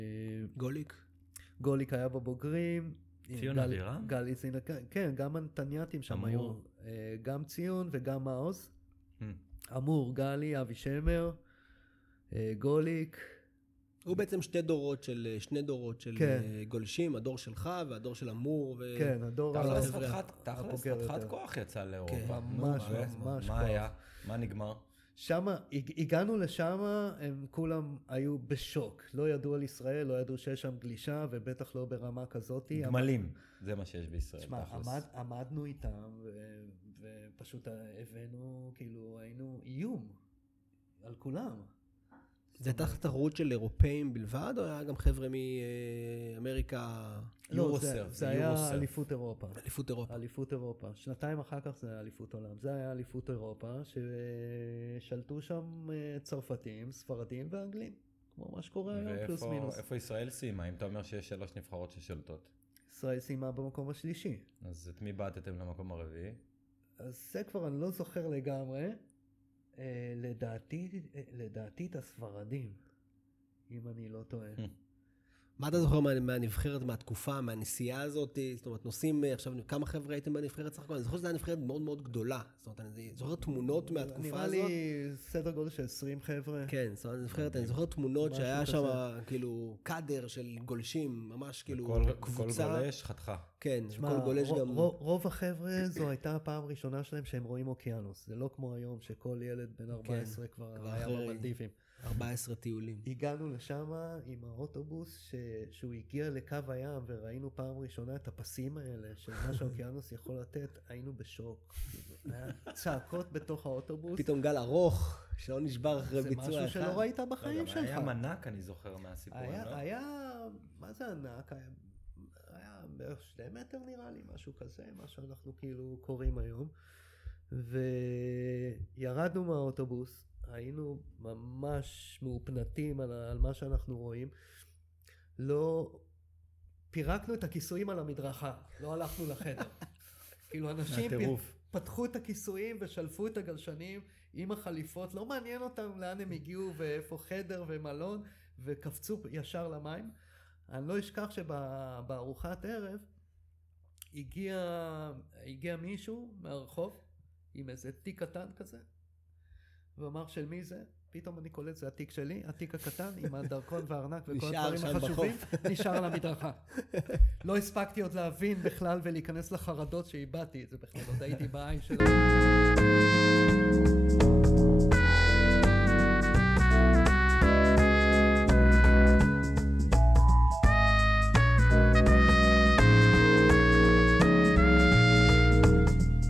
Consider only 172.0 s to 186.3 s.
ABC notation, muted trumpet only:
X:1
M:4/4
L:1/16
Q:"Swing 16ths" 1/4=84
K:A#phr
V:1 name="Muted trumpet"
G4 ^B6 z6 | B4 =G F2 F G F2 =E F2 E2 | G4 B6 z6 | d4 c B2 d d4 ^B4 |
c4 d2 e8 z2 |]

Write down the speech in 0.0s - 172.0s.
גוליק? גוליק היה בבוגרים. ציון גל- אבירם? גלי צינה, כן, גם הנתניאתים שם אמור. היו, אה, גם ציון וגם מעוז. Hmm. אמור, גלי, אבי שמר, אה, גוליק, הוא בעצם שתי דורות של, שני דורות של כן. אה, גולשים, הדור שלך והדור של אמור. ו... כן, הדור חתיכת- תכלס חתיכת. כוח יצא לאירופה. כן, ממש, ממש מה. היה? מה נגמר? שמה, הג- הגענו לשם, הם כולם היו בשוק. לא ידעו על ישראל, לא ידעו שיש שם גלישה, ובטח לא ברמה כזאת. גמלים, זה מה שיש בישראל, תשמע. עמד, עמדנו איתם, ו, ופשוט הבאנו, כאילו, היינו איום על כולם. זה הייתה תחרות של אירופאים בלבד, או היה גם חבר'ה מאמריקה, לא, יורוסרף, זה, היה. אליפות אירופה. אליפות אירופה? אליפות אירופה. שנתיים אחר כך זה היה אליפות עולם. זה היה אליפות אירופה, ששלטו שם אה, צרפתים, ספרדים ואנגלים. כמו מה שקורה היום, פלוס ואיפה מינוס. איפה ישראל סיימה? אם אתה אומר שיש שלוש נבחרות ששולטות. ישראל סיימה במקום השלישי. אז את מי בעטתם למקום הרביעי? אז זה כבר אני לא זוכר לגמרי. אה, לדעתי, אה, לדעתי את הספרדים, אם אני לא טועה. מה אתה זוכר מה- מהנבחרת, מהתקופה, מהנסיעה הזאת? זאת אומרת, נוסעים אה, עכשיו, כמה חבר'ה הייתם בנבחרת סך הכל? אני זוכר שזו הייתה נבחרת מאוד מאוד גדולה. זאת אומרת, אני זוכר תמונות מהתקופה נראה הזאת. לי סדר גודל של 20 חבר'ה. כן, זאת אומרת, נבחרת, אני זוכר תמונות שהיה. שם, כאילו, קאדר של גולשים, ממש כאילו, כל- כל קבוצה. גולש חתכה. כן, כל גולש רוב, גם... רוב, החבר'ה זו הייתה הפעם הראשונה שלהם שהם רואים אוקיינוס. זה לא כמו היום שכל ילד בן 14 כבר כן, כבר היה במלדיבים. 14 טיולים. הגענו לשם עם האוטובוס ש... שהוא הגיע לקו הים וראינו פעם ראשונה את הפסים האלה של מה שהאוקיינוס יכול לתת, היינו בשוק. היה צעקות בתוך האוטובוס. פתאום גל ארוך, שלא נשבר אחרי זה ביצוע אחד. משהו שלא ראית לא, בחיים גם שלך. היה מנק, אני זוכר מהסיפורים, היה, לא? היה, מה זה ענק? היה, היה בערך שני מטר נראה לי, משהו כזה, מה שאנחנו כאילו קוראים היום. וירדנו מהאוטובוס, היינו ממש מאופנתים על, על מה שאנחנו רואים. לא, פירקנו את הכיסויים על המדרכה, לא הלכנו לחדר. כאילו אנשים פ-. פתחו את הכיסויים ושלפו את הגלשנים עם החליפות, לא מעניין אותם לאן הם הגיעו ואיפה חדר ומלון, וקפצו ישר למים. אני לא אשכח שבארוחת ערב הגיע, הגיע מישהו מהרחוב עם איזה תיק קטן כזה, ואמר של מי זה? פתאום אני קולט זה התיק שלי, התיק הקטן עם הדרכון והארנק וכל הדברים החשובים. נשאר על המדרכה. לא הספקתי עוד להבין בכלל ולהיכנס לחרדות שאיבדתי את זה בכלל, עוד הייתי בעין של